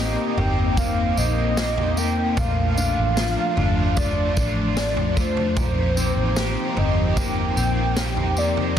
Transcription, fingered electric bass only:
Already playing: A1
0.37 G1
1.17 A#1
2.37 A#1
2.97 A1
3.57 G1
4.37 A1
5.57 A#1
6.16 A1
6.76 G1
7.57 A#1

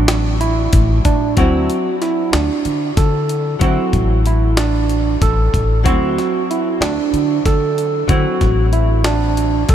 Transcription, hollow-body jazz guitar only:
Already playing: F#3 C4 E4
1.37 F#3 C4 E4
3.59 F#3 C4 E4
5.84 F#3 C4 E4
8.08 F#3 C4 E4

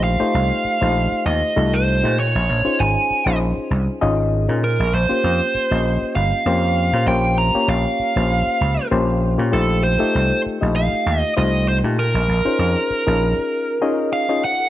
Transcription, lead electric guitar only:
0.04 F5
1.26 D#5
1.74 C5
2.19 C#5
2.80 G#5
4.64 A#4
4.94 C5
6.15 F5
7.08 G5
7.38 A#5
7.70 F5
9.53 A4
9.83 C5
10.76 F5
11.20 D#5
11.37 D#5
11.68 C5
11.99 A#4
14.13 F5
14.44 F#5

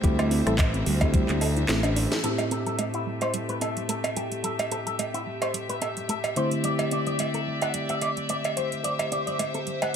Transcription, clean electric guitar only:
2.24 A4
2.51 A4
2.67 A4
2.94 E4
3.22 C5
3.49 B4
3.61 A4
3.89 A4
4.16 G4
4.44 A4
4.71 A4
4.86 A4
5.14 E4
5.42 C5
5.69 B4
5.82 A4
6.09 A4
6.37 C5
6.64 D5
6.92 D5
7.07 D5
7.34 A4
7.62 F#5
7.89 E5
8.02 D5
8.29 D5
8.57 C5
8.84 D5
9.12 D5
9.27 D5
9.54 A4
9.82 F#5

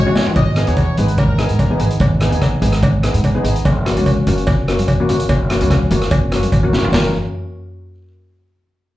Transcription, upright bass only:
0.36 G#1
0.68 D#2
0.98 G#1
1.50 G#2
1.80 G#1
2.00 G#1
2.31 D#2
2.62 G#1
3.14 G#2
3.44 G#1
3.65 F#1
3.97 C#2
4.27 F#1
4.79 F#2
5.09 F#1
5.29 F#1
5.61 C#2
5.91 F#1
6.44 F#2
6.52 G#1
6.74 F#1
6.94 F#1

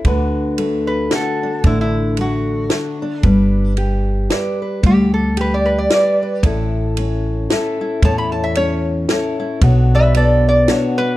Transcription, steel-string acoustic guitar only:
0.05 D3 D4 F#4 B4
0.58 A3
1.12 D4 F#4
1.43 D4
1.65 D3 D4
2.18 A3
2.72 D4
3.02 D4
3.24 G3 B4 D5
3.78 G4
4.31 B4 D5
4.62 B4
4.84 G3
5.37 G4
5.92 B4
6.23 B4
6.45 A2 E4 A4
6.98 C#4
7.51 E4 A4 E5
7.81 E4
8.03 A2 E4 A4 C#5
8.57 C#4
9.10 E4 A4 C#5
9.40 E4
9.62 B2 D4 F#4 C#5
10.15 B3
10.69 D4 F#4 C#5
10.99 D4

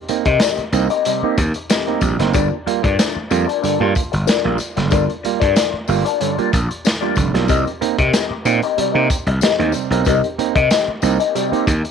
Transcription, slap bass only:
0.09 muted slap bass stroke
0.26 C3
0.58 muted slap bass stroke
0.72 C2
1.22 muted slap bass stroke
1.38 D#2
2.01 A#1
2.19 F#1
2.35 G1
2.67 muted slap bass stroke
2.84 G2
3.16 muted slap bass stroke
3.31 F2
3.64 muted slap bass stroke
3.80 G2
4.13 G1
4.28 muted slap bass stroke
4.45 A#1
4.77 F#1
4.92 G1
5.25 muted slap bass stroke
5.42 G2
5.73 muted slap bass stroke
5.89 G1
6.38 muted slap bass stroke
6.53 A#1
7.17 F1
7.34 B1
7.50 C2
7.82 muted slap bass stroke
7.98 C3
8.31 muted slap bass stroke
8.45 A#2
8.78 muted slap bass stroke
8.95 C3
9.26 C2
9.42 muted slap bass stroke
9.59 D#2
9.90 B1
10.06 C2
10.38 muted slap bass stroke
10.56 C3
10.88 muted slap bass stroke
11.02 C2
11.52 muted slap bass stroke
11.67 D#2

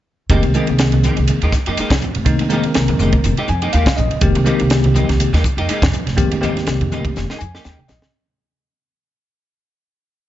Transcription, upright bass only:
0.30 F1
0.43 C2
0.69 C2
1.18 C2
1.42 D#2
1.67 F2
1.79 muted upright bass stroke
1.90 F2
2.16 F1
2.76 C2
2.89 F2
2.99 F1
3.24 F1
3.38 muted upright bass stroke
3.49 F2
3.74 D#2
3.87 muted upright bass stroke
3.98 A#1
4.11 muted upright bass stroke
4.21 F1
4.36 C2
4.61 C2
5.09 C2
5.33 D#2
5.57 F2
5.69 muted upright bass stroke
5.82 F2
6.08 F1
6.67 C2
6.81 F2
6.93 F1
7.16 F1
7.41 F2
7.65 D#2
7.90 A#1

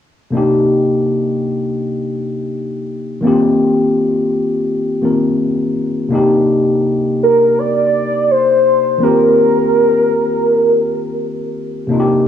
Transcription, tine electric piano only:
0.31 C3 A#3 D4
0.36 D#4 G4
3.20 D#3 A#3 C4
3.25 F4 G4
5.02 D#3 A#3 C4 F4 A#4
6.09 C3 A#3 D4
6.13 D#4 G4
8.98 D#3 A#3 C4
9.03 F4 G4
11.87 C3 A#3 D4
11.92 D#4 F4
12.00 G4

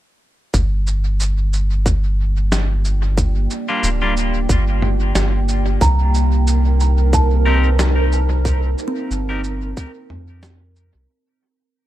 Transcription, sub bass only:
0.54 G1
3.83 D1
4.49 G1
5.15 G1
5.81 C2
9.11 G1
10.10 F2
10.95 C2

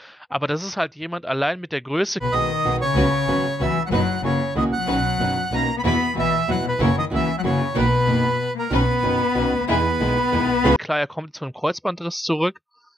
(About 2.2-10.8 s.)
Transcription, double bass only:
2.32 B1
2.64 B1
2.95 C#2
3.27 G#1
3.60 C#2
3.92 F#1
4.23 F#1
4.55 C#2
4.71 A1
4.85 B1
5.19 F#1
5.50 B1
5.85 E2
6.17 B1
6.48 E2
6.79 F#1
7.12 C#2
7.44 F#1
7.76 B1
8.07 F#1
8.72 B1
9.04 F#1
9.36 B1
9.52 D2
9.68 E2
10.00 B1
10.32 E2
10.47 B1
10.62 C#2

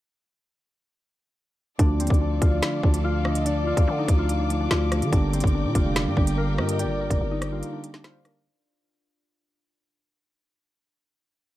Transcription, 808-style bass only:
1.79 D2
2.00 D#2
2.10 D2
2.42 D2
2.83 D2
3.77 D2
3.88 D3
4.08 D2
4.71 D2
5.02 D3
5.13 G1
5.44 G1
5.65 A#2
5.75 F1
6.06 G2
6.17 G1
6.58 G2
6.85 G1
7.10 F1
7.21 G1

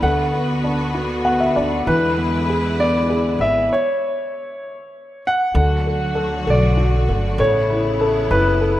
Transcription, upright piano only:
0.02 D3
0.34 B3
0.64 D4
0.94 F#4
1.25 B3 F#5
1.40 E5
1.56 D4 D5
1.87 E3
2.18 B3
2.49 G#4
2.80 B3
3.09 G#4
3.40 B3
5.54 D3
5.86 A3
6.15 A4
6.46 A3
6.77 F#4
7.08 A3
7.39 A3
7.70 E4
8.01 A4
8.31 E4
8.61 A4

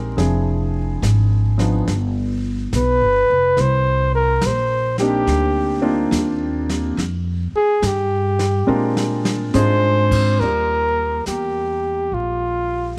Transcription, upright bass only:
Already playing: A#1
0.18 F1
1.02 G#1
1.88 G1
2.73 B1
3.02 G1
3.30 F1
3.58 C2
4.44 A#1
5.27 D2
6.11 D#2
6.97 F2
7.53 muted upright bass stroke
7.82 G2
8.68 A#2
9.54 G#2
10.40 D#2
11.26 E2
12.12 A#1

